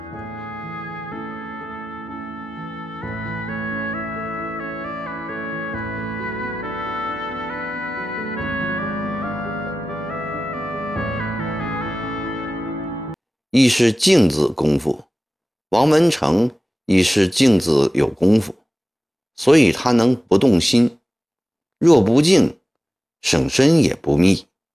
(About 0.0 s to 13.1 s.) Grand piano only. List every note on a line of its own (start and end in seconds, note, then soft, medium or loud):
0.00 0.10 E2 soft
0.00 0.16 D4 soft
0.00 0.16 E4 soft
0.12 2.98 A2 soft
0.63 1.41 E3 soft
1.11 1.56 A3 soft
1.11 1.56 C#4 soft
1.11 1.57 E4 soft
1.61 2.07 A3 soft
2.09 2.52 A3 soft
2.09 2.52 C#4 soft
2.09 2.53 E4 soft
2.57 3.03 E3 soft
3.03 5.69 A1 soft
3.03 5.69 A2 soft
3.25 3.62 E3 soft
3.48 3.84 A3 soft
3.71 4.07 C#4 soft
3.94 4.29 E4 soft
4.16 4.52 A4 soft
4.39 4.74 E4 soft
4.60 4.96 C#4 soft
4.83 5.19 E4 soft
5.06 5.42 C#4 soft
5.29 5.65 A3 soft
5.52 5.74 E3 soft
5.73 8.33 A1 soft
5.73 8.33 A2 soft
5.97 6.32 A3 soft
6.20 6.54 F#3 soft
6.41 6.75 B3 soft
6.63 6.97 D4 soft
6.86 7.20 F#4 soft
7.06 7.41 D4 soft
7.30 7.64 B3 soft
7.52 7.86 D4 soft
7.74 8.07 B3 soft
7.97 8.30 F#3 soft
8.18 8.38 A3 soft
8.39 10.92 G#1 soft
8.39 10.93 G#2 medium
8.61 8.94 F3 soft
8.82 9.15 G#3 soft
9.03 9.36 B3 soft
9.24 9.58 D4 soft
9.45 9.79 G#4 soft
9.67 10.01 B4 soft
9.88 10.22 G#4 soft
10.10 10.44 B4 soft
10.32 10.66 D4 medium
10.54 10.88 B3 soft
10.74 10.95 G#3 soft
10.96 13.14 A1 medium
10.96 13.14 A2 medium
11.18 11.51 A3 soft
11.39 11.72 E3 soft
11.61 11.94 C#4 soft
11.82 12.15 E4 soft
12.03 12.36 C#4 medium
12.23 12.56 E4 soft
12.46 12.78 C#4 soft
12.66 12.98 E4 soft
12.87 13.14 C#4 medium
13.08 13.14 E3 medium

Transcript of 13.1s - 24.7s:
亦是静字功夫；王文成亦是静字有功夫，所以他能不动心。若不静，省身也不密，